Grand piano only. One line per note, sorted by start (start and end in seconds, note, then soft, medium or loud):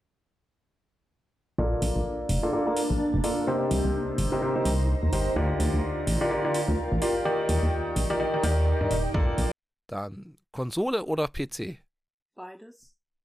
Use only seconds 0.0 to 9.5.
1.58 2.40 A#3 medium
1.58 2.40 F4 medium
1.58 2.40 A4 medium
1.58 2.40 A#4 medium
1.58 2.40 D5 loud
2.43 2.51 A#3 medium
2.43 2.51 F4 medium
2.43 2.51 A4 medium
2.43 2.51 A#4 medium
2.43 2.51 D5 medium
2.53 2.65 A#3 medium
2.53 2.65 F4 medium
2.53 2.65 A4 medium
2.53 2.65 A#4 medium
2.53 2.65 D5 medium
2.67 2.79 A#3 medium
2.67 2.79 F4 medium
2.67 2.79 A4 medium
2.67 2.79 A#4 medium
2.67 2.79 D5 medium
3.24 3.44 F4 medium
3.24 3.44 A4 medium
3.24 3.44 A#4 medium
3.24 3.44 D5 medium
3.47 4.29 C3 medium
3.47 4.29 D#4 medium
3.47 4.29 G4 medium
3.47 4.29 A#4 medium
3.47 4.29 C5 loud
4.32 4.40 C3 medium
4.32 4.40 D#4 medium
4.32 4.40 G4 medium
4.32 4.40 A#4 medium
4.32 4.40 C5 medium
4.42 4.54 C3 medium
4.42 4.54 D#4 medium
4.42 4.54 G4 medium
4.42 4.54 A#4 medium
4.42 4.54 C5 loud
4.56 4.68 C3 medium
4.56 4.68 D#4 medium
4.56 4.68 G4 medium
4.56 4.68 A#4 medium
4.56 4.68 C5 medium
5.13 5.33 D#4 medium
5.13 5.33 G4 medium
5.13 5.33 A#4 medium
5.13 5.33 C5 medium
5.36 6.18 D3 medium
5.36 6.18 F4 medium
5.36 6.18 G4 medium
5.36 6.18 A#4 medium
5.36 6.18 D5 loud
6.21 6.29 D3 medium
6.21 6.29 F4 medium
6.21 6.29 G4 medium
6.21 6.29 A#4 medium
6.21 6.29 D5 loud
6.31 6.43 D3 medium
6.31 6.43 F4 medium
6.31 6.43 G4 medium
6.31 6.43 A#4 medium
6.31 6.43 D5 medium
6.45 6.57 D3 medium
6.45 6.57 F4 medium
6.45 6.57 G4 medium
6.45 6.57 A#4 medium
6.45 6.57 D5 medium
7.02 7.22 F4 medium
7.02 7.22 G4 medium
7.02 7.22 A#4 medium
7.02 7.22 D5 medium
7.25 8.07 D#3 medium
7.25 8.07 D#4 medium
7.25 8.07 G4 medium
7.25 8.07 A#4 medium
7.25 8.07 D5 loud
8.10 8.18 D#3 medium
8.10 8.18 D#4 medium
8.10 8.18 G4 medium
8.10 8.18 A#4 medium
8.10 8.18 D5 loud
8.20 8.32 D#3 medium
8.20 8.32 D#4 medium
8.20 8.32 G4 medium
8.20 8.32 A#4 medium
8.20 8.32 D5 medium
8.34 8.41 D#3 medium
8.34 8.41 D#4 medium
8.34 8.41 G4 medium
8.34 8.41 A#4 medium
8.34 8.41 D5 medium
8.43 8.78 D#3 medium
8.43 8.78 D#4 medium
8.43 8.78 G4 medium
8.43 8.78 A#4 medium
8.43 8.78 D5 loud
8.81 8.93 D#3 medium
8.81 8.93 D#4 medium
8.81 8.93 G4 medium
8.81 8.93 A#4 medium
8.81 8.93 D5 medium
9.14 9.52 A#3 medium
9.14 9.52 F4 medium
9.14 9.52 A4 medium
9.14 9.52 A#4 medium
9.14 9.52 D5 loud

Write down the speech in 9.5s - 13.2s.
Dann Konsole oder PC? Beides.